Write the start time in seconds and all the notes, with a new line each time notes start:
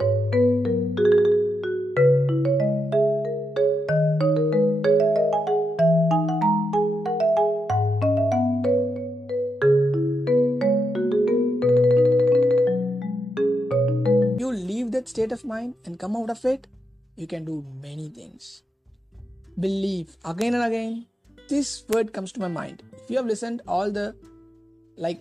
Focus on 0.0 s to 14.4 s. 0.00 G#2 C#5
0.32 B3 B4
0.65 F#3 A#4
0.97 F#4 G#4
1.05 G#4
1.12 G#4
1.18 G#4
1.25 G#4
1.32 G#4
1.64 F#4
1.97 C#3 B4
2.29 E4
2.45 C#5
2.60 G#3 D#5
2.92 G#4 E5
3.25 A#4
3.56 G#4 C#5
3.89 D#3 D#5
4.21 D#4 C#5
4.37 A#4
4.53 G#3 B4
4.84 G#4 C#5
5.00 E5
5.16 A#4 D#5
5.33 G#5
5.47 G#4 F#5
5.79 E3 E5
6.11 D#4 G#5
6.29 F#5
6.41 G#3 A#5
6.73 G#4 G#5
7.06 A#4 F#5
7.20 E5
7.37 G#4 G#5
7.70 G#2 F#5
8.02 C#4 D#5
8.17 E5
8.32 B3 F#5
8.64 B4 C#5
8.96 C#5
9.29 B4
9.62 C#3 G#4
9.94 E4
10.27 B3 B4
10.61 G#3 C#5
10.95 A#3 F#4
11.12 G#4
11.27 B3 A#4
11.62 B2 B4
11.69 B4
11.77 B4
11.84 B4
11.91 B4
11.97 D#4 B4
12.06 B4
12.12 B4
12.20 B4
12.28 B4
12.32 C#4 B4
12.43 B4
12.51 B4
12.58 B4
12.67 F#3
13.02 G#3
13.37 C#4 G#4
13.71 B2 C#5
13.88 D#4
14.05 G#3 B4
14.22 F#3